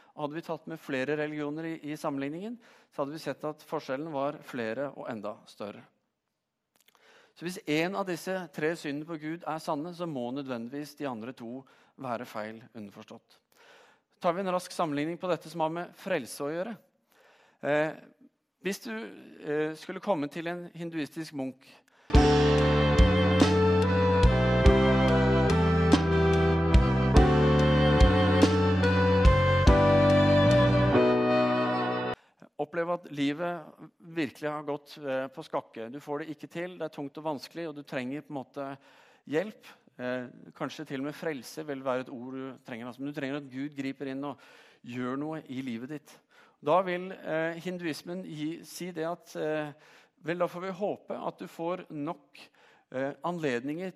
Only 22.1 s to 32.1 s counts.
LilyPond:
<<
  \new Staff \with { instrumentName = "Saxophone section" } { \time 6/8 \key d \mixolydian \tempo 4. = 48 << { c''4. a'8 b'8 c''8~ | c''8 b'8 a'8 g'4 r8 | c''4. a'8 b'8 c''8 | d''4. dis''4 r8 | } \\ { <fis' a'>4. r4 <e' g'>8~ | <e' g'>4 r8 <b e'>4. | <fis' a'>4. r4. | b'4. <fis' a'>4. | } >> }
  \new Staff \with { instrumentName = "Grand piano" } { \time 6/8 \key d \mixolydian <a c' d' g' a' fis''>2. | <g e' g'>2. | <a c' d' fis' g' a'>2. | <b d' e' g' b'>4. <b dis' fis' a' b'>4. | }
  \new Staff \with { instrumentName = "Grand piano" } { \clef bass \time 6/8 \key d \mixolydian d4. r4. | c4. r4. | d4. r4. | g,4. b,4. | }
  \new Staff \with { instrumentName = "Tonewheel organ" } { \time 6/8 \key d \mixolydian <a c' d' a'>2. | <c g e' g'>2. | <fis c' d' a'>2. | <e b d' fis' g'>4. <fis b dis' a'>4. | }
  \new Staff \with { instrumentName = "Fingered electric bass" } { \clef bass \time 6/8 \key d \mixolydian d,4 fis,4. b,,8 | c,4 e,4. c,8 | d,4 fis,4. fis,,8 | g,,4 b,,8 r4. | }
  \new DrumStaff \with { instrumentName = "Drums" } \drummode { \time 6/8 <cymc bd>8 cymr8 <bd cymr>8 <cymr sn>8 cymr8 <bd cymr>8 | <bd cymr>8 cymr8 cymr8 <cymr sn>8 cymr8 <bd cymr>8 | <bd cymr>8 cymr8 <bd cymr>8 <cymr sn>8 cymr8 <bd cymr>8 | <bd cymr>8 cymr8 cymr8 r4. | }
>>